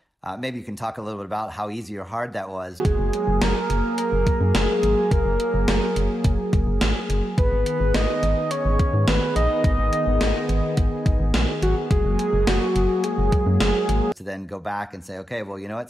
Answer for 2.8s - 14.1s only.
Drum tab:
HH |xxxxxxxx|xxxxxxxx|xxxxxxxx|xxxxxxxx|
SD |--o---o-|--o---o-|--o---o-|--o---o-|
BD |o----o--|o---oo--|o----o--|o---oo--|

HH |xxxxxxxx|
SD |--o---o-|
BD |o----o--|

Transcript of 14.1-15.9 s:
to then go back and say, okay, well, you know what?